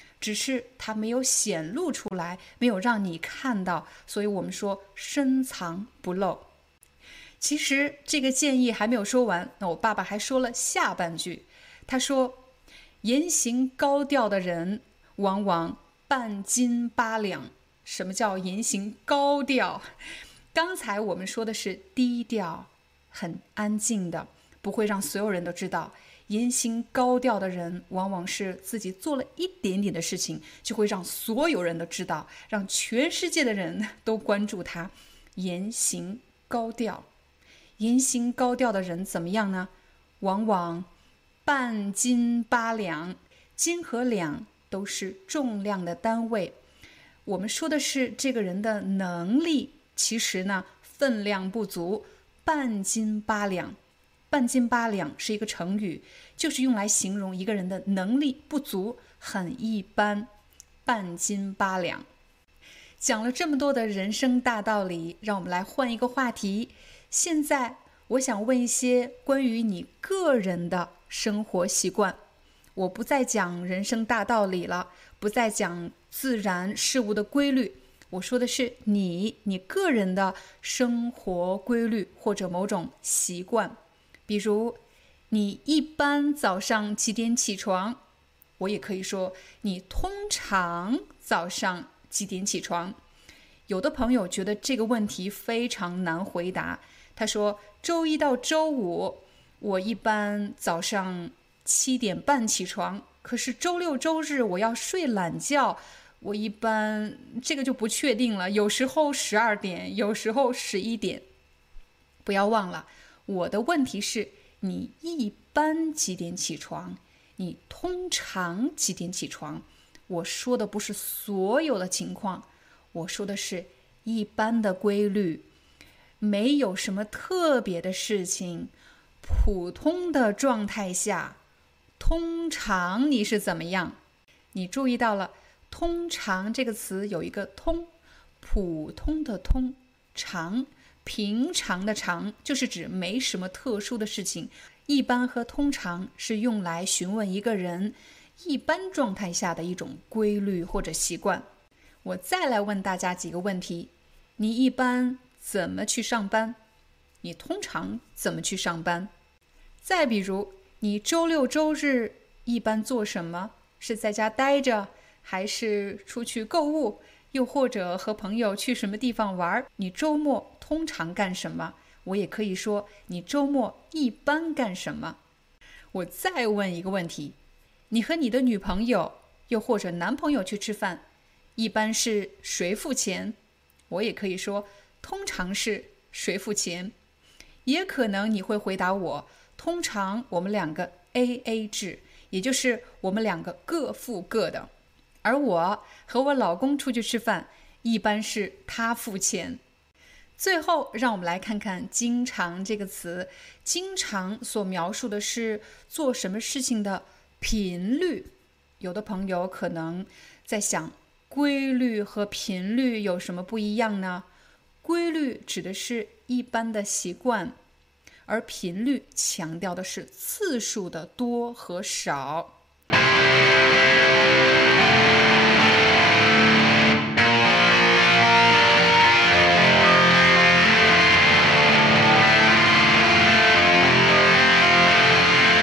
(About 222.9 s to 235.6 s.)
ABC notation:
X:1
M:4/4
L:1/8
Q:1/4=113
K:Dm
V:1 name="Distorted electric guitar"
[C,G,CEGc]3 [C,G,CEGc]4 [D,,A,,D,A,F]- | [D,,A,,D,A,F]2 [D,,A,,D,A,F]4- [D,,A,,D,A,F] z | B,, F, B, F B D B F | F,, C, F, C F A, F D,, |
D,, A,, A,, A, F D, F A, | F,, C, F, C F A, F C |]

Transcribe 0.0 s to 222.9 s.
只是他没有显露出来，没有让你看到，所以我们说深藏不露。其实这个建议还没有说完，那我爸爸还说了下半句，他说：“言行高调的人，往往半斤八两。”什么叫言行高调？刚才我们说的是低调，很安静的，不会让所有人都知道。言行高调的人，往往是自己做了一点点的事情，就会让所有人都知道，让全世界的人都关注他。言行高调，言行高调的人怎么样呢？往往半斤八两，斤和两都是重量的单位。我们说的是这个人的能力，其实呢分量不足，半斤八两。半斤八两是一个成语，就是用来形容一个人的能力不足，很一般。半斤八两，讲了这么多的人生大道理，让我们来换一个话题。现在我想问一些关于你个人的生活习惯。我不再讲人生大道理了，不再讲自然事物的规律。我说的是你，你个人的生活规律或者某种习惯。比如，你一般早上几点起床？我也可以说，你通常早上几点起床？有的朋友觉得这个问题非常难回答。他说：周一到周五，我一般早上七点半起床。可是周六周日我要睡懒觉，我一般这个就不确定了。有时候十二点，有时候十一点。不要忘了。我的问题是：你一般几点起床？你通常几点起床？我说的不是所有的情况，我说的是一般的规律，没有什么特别的事情。普通的状态下，通常你是怎么样？你注意到了“通常”这个词有一个“通”，普通的“通”，常。平常的常就是指没什么特殊的事情，一般和通常是用来询问一个人一般状态下的一种规律或者习惯。我再来问大家几个问题：你一般怎么去上班？你通常怎么去上班？再比如，你周六周日一般做什么？是在家待着，还是出去购物？又或者和朋友去什么地方玩？你周末通常干什么？我也可以说你周末一般干什么。我再问一个问题：你和你的女朋友又或者男朋友去吃饭，一般是谁付钱？我也可以说，通常是谁付钱？也可能你会回答我，通常我们两个 A A 制，也就是我们两个各付各的。而我和我老公出去吃饭，一般是他付钱。最后，让我们来看看“经常”这个词。经常所描述的是做什么事情的频率。有的朋友可能在想，规律和频率有什么不一样呢？规律指的是一般的习惯，而频率强调的是次数的多和少。